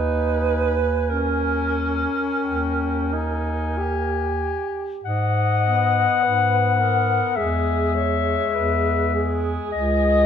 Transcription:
Already playing: D#2 D#4 B4 G#5
1.09 C#4 A#4
2.44 D#2 G5
3.13 D#4 G#5
3.78 G4
5.04 G#2 D#5 F#5
5.64 B3
6.21 G#2 B4
6.79 B3 A#4
7.36 E2 G#3 G#4 E5
7.95 G#3 C#5
8.53 E2 B4
9.13 G#3 G#4
9.72 C#2 D#5

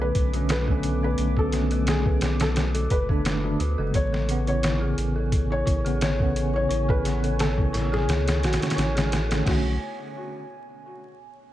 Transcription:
Already playing: B1 D3 A3 B3 C#4 F#4 A4 D6
0.00 B4
0.15 B1, kick, closed hi-hat
0.33 D3 A3 C#4 F#4, closed hi-hat
0.49 F#4 B4, snare, closed hi-hat
0.68 D3 A3 C#4 A4, kick
0.83 closed hi-hat
1.03 B4
1.18 B1, closed hi-hat
1.37 F#4 A4, kick
1.52 D3 A3 C#4 F#4, snare, closed hi-hat
1.71 A4, closed hi-hat
1.87 G#4, snare, closed hi-hat
2.06 B4, kick
2.21 B1, snare, closed hi-hat
2.40 F#4 A4, snare, closed hi-hat
2.56 F#4, snare, closed hi-hat
2.74 A4, closed hi-hat
2.90 F#1 B4, kick, closed hi-hat
3.09 D3 A3 D4 B4, kick
3.25 snare, closed hi-hat
3.43 D3 A3 D4 F#4
3.60 D2 F#4, closed hi-hat
3.78 F#1 C#3 G#3 B3 A4
3.94 A1 C#5 G#5, kick, closed hi-hat
4.12 A4, snare
4.28 C#3 B3, closed hi-hat
4.47 E4 C#5, closed hi-hat
4.63 E4, snare, closed hi-hat
4.81 G#4
4.97 A1, closed hi-hat
5.16 A4
5.32 kick, closed hi-hat
5.50 E4 C#5
5.66 A1 E4, kick, closed hi-hat
5.85 C#3 B3 G#4, closed hi-hat
6.01 C#5, snare, closed hi-hat
6.19 C#3 B3 A4, kick
6.36 closed hi-hat
6.54 E4 C#5
6.69 A1 E4, closed hi-hat
6.88 G#4 B4, kick
7.05 C#3 B3, snare, closed hi-hat
7.23 A4, closed hi-hat
7.39 A4, snare, closed hi-hat
7.57 E4, kick
7.73 A1 E4, snare, closed hi-hat
7.92 G#4, snare
8.08 C#2, snare, closed hi-hat
8.26 A4, snare, closed hi-hat
8.42 A1 F#4, snare, closed hi-hat
8.53 snare, closed hi-hat
8.61 C#3 C#4 E4, snare, closed hi-hat
8.70 snare, closed hi-hat
8.76 A1 E4, snare, closed hi-hat
8.95 C#3 G#3 C#4 G#4, snare, closed hi-hat
9.12 snare, closed hi-hat
9.29 D3 A3 C#4 A4, snare, closed hi-hat
9.44 B1 D3 A3 F#4, kick, snare, crash
9.49 C#4

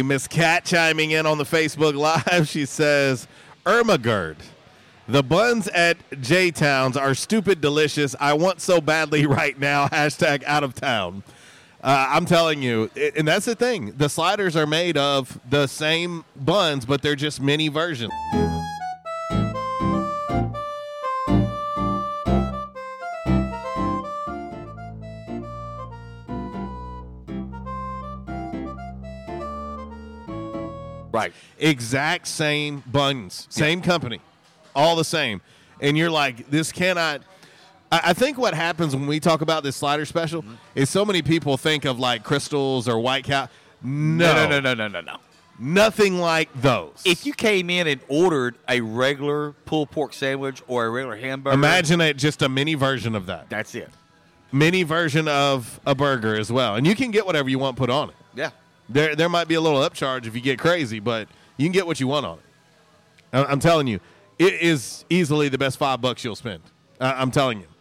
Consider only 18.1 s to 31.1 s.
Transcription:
Already playing: D2 A5
18.30 E2 B2 D3 G#3 B3 E4 G#5
18.81 F#5
19.06 E5
19.30 A1 E3 G3 C4 E4
19.54 C5
19.79 E1 E3 G3 C4 E4
19.93 D5
20.28 A#1 D3 A#3 C4 F4 F5
20.54 D5
21.03 C5
21.27 A#1 D3 G3 D4 F4 D5
21.76 A#1 D3 G3 D4 F4
22.26 C2 C3 F3 A3 C4 F4 E5
22.52 D5
22.75 C5
23.02 F5
23.13 E5
23.26 C2 C3 E3 G3 D4 E4
23.52 A#4
23.64 C5
23.76 G1 C3 E3 G3 D4 E4
24.04 D5
24.27 D2 D3 A3 D4 F4 F5
24.51 A1 D3 A3 D4 F4 E5
24.66 D5
24.77 F5
25.02 E5
25.27 A#1 F3 A#3 D4 F4
25.42 D5
25.78 C5
25.91 A#4
26.27 B1 B2 D3 G3 B3 F4 B4
26.52 B1 B2 D3 G3 B3 F4
27.27 C2 C3 E3 G3 C4 E4
27.53 A#4
27.66 C5
28.02 D5
28.27 C2 C3 E3 A3 C4 E4 F5
28.52 C2 C3 E3 A3 C4 E4 E5
28.66 D5
28.78 F5
29.03 E5
29.27 D2 D3 A3 D4 F4
29.40 D5
29.77 C5
29.90 A#4
30.27 A1 E3 A3 C#4 E4 C#5
30.53 E1 E3 A3 C#4 E4

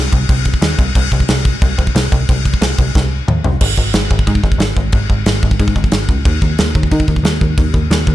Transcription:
0.13 C2, kick, crash
0.29 C2, kick, crash
0.45 kick, crash
0.54 kick
0.62 D#2, snare, crash
0.79 C2, kick, crash
0.95 C2, kick, crash
1.12 C2, kick, crash
1.20 kick
1.28 C2, snare, crash
1.45 kick, crash
1.62 C2, kick, crash
1.78 C2, kick, crash
1.87 kick
1.95 C2, snare, crash
2.12 C2, kick, crash
2.29 C2, kick, crash
2.45 kick, crash
2.54 kick
2.61 C2, snare, crash
2.78 C2, kick, crash
2.95 C2, kick, snare
3.28 D#2, mid tom
3.44 C2, floor tom
3.61 G#1, kick, crash
3.78 G#1, kick
3.93 G#1, snare, crash
4.11 G#1, kick
4.19 kick
4.27 G#2, kick, crash
4.35 kick
4.44 G#1, kick
4.52 kick
4.58 G#1, snare, crash
4.77 G#1, kick
4.92 G#1, kick, crash
5.10 G#1, kick
5.26 G#1, snare, crash
5.43 G#1, kick
5.51 kick
5.59 G#2, kick, crash
5.68 kick
5.76 G#1, kick
5.84 kick
5.91 G#1, snare, crash
6.09 C#2, kick
6.25 D#2, kick, crash
6.42 D#2, kick
6.58 D#2, snare, crash
6.75 D#2, kick
6.83 kick
6.91 D#3, kick, crash
7.00 kick
7.08 D#2, kick
7.16 kick
7.23 D#2, snare, crash
7.41 D#2, kick
7.57 D#2, kick, crash
7.74 D#2, kick
7.90 D#2, snare, crash
8.07 D#2, kick

